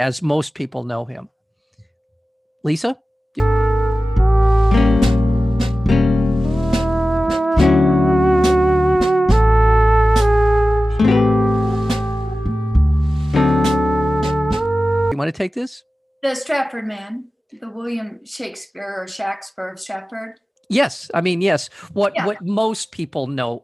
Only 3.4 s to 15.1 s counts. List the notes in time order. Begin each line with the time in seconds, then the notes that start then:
Already playing: G#1 D4 G4 A4
4.16 A1 G4, brush sweep
4.71 G3 A#3
4.77 C#4
5.02 A#1, snare, hi-hat pedal
5.60 snare
5.86 E1 G3 A#3, brush sweep
5.92 C#4
6.45 E4
6.73 snare, hi-hat pedal
7.28 muted upright bass stroke, snare
7.57 D2 D3 F#3 F#4, brush sweep, snare
7.61 C#4 E4
8.44 snare, hi-hat pedal
9.00 muted upright bass stroke, snare
9.29 A1 A4, brush sweep, snare
10.16 snare, hi-hat pedal
10.21 G#4
10.99 A1 A3, brush sweep
11.04 C4 G4
11.11 B4
11.90 snare, hi-hat pedal
12.45 A2
12.75 D2, brush sweep
13.34 D3 F#3 C4 D#4 A4
13.64 snare, hi-hat pedal
14.23 snare
14.50 G1 A#4, brush sweep, snare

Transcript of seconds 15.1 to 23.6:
you want to take this? The Stratford Man, the William Shakespeare or Shakespeare of Stratford. Yes, I mean yes. What yeah. what most people know